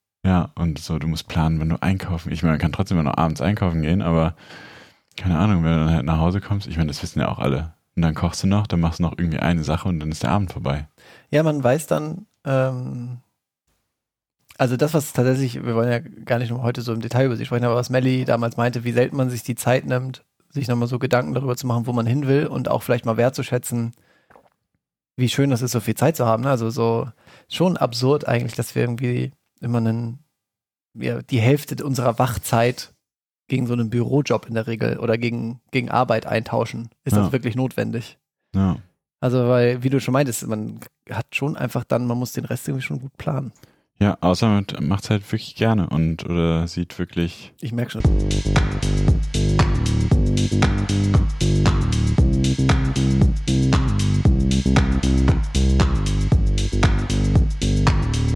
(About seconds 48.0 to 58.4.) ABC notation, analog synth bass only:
X:1
M:4/4
L:1/16
Q:"Swing 16ths" 1/4=116
K:Gphr
V:1 name="Analog synth bass" clef=bass
G,,,3 G,,,3 G,,,3 z G,,,3 D,,,3 | G,,,3 G,,,3 G,,,3 z G,,,3 D,,,3 | C,,3 C,,3 C,,3 z C,,3 G,,,3 | C,,3 C,,3 C,,3 z C,,3 G,,,3 |
G,,,3 G,,,3 G,,,3 z G,,,3 D,,,3 |]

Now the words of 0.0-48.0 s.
Ja, und so, du musst planen, wenn du einkaufen. Ich meine, man kann trotzdem immer noch abends einkaufen gehen, aber keine Ahnung, wenn du dann halt nach Hause kommst, ich meine, das wissen ja auch alle. Und dann kochst du noch, dann machst du noch irgendwie eine Sache und dann ist der Abend vorbei. Ja, man weiß dann, ähm, also das, was tatsächlich, wir wollen ja gar nicht nur heute so im Detail über sie sprechen, aber was Melly damals meinte, wie selten man sich die Zeit nimmt, sich nochmal so Gedanken darüber zu machen, wo man hin will und auch vielleicht mal wertzuschätzen, wie schön das ist, so viel Zeit zu haben. ne? Also so schon absurd eigentlich, dass wir irgendwie immer einen, ja, die Hälfte unserer Wachzeit gegen so einen Bürojob in der Regel oder gegen, gegen Arbeit eintauschen. Ist Ja. das wirklich notwendig? Ja. Also, weil, wie du schon meintest, man hat schon einfach dann, man muss den Rest irgendwie schon gut planen. Ja, außer man macht es halt wirklich gerne und oder sieht wirklich Ich merke schon,